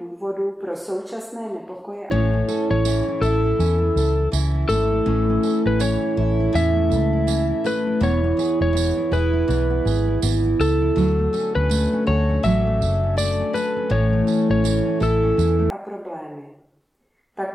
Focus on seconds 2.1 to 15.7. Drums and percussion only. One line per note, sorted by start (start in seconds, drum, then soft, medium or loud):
2.49 tambourine soft
2.85 tambourine medium
3.23 tambourine soft
3.60 tambourine medium
3.97 tambourine soft
4.33 tambourine medium
4.70 tambourine soft
5.43 tambourine soft
5.80 tambourine medium
6.55 tambourine medium
6.91 tambourine soft
7.28 tambourine medium
7.65 tambourine soft
8.03 tambourine soft
8.39 tambourine soft
8.77 tambourine medium
9.13 tambourine soft
9.50 tambourine soft
9.87 tambourine soft
10.22 tambourine medium
10.60 tambourine soft
10.98 tambourine soft
11.34 tambourine soft
11.71 tambourine medium
12.44 tambourine soft
12.82 tambourine soft
13.18 tambourine medium
13.55 tambourine soft
14.28 tambourine soft
14.65 tambourine medium
15.02 tambourine soft
15.39 tambourine medium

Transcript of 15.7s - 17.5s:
a problémy. Tak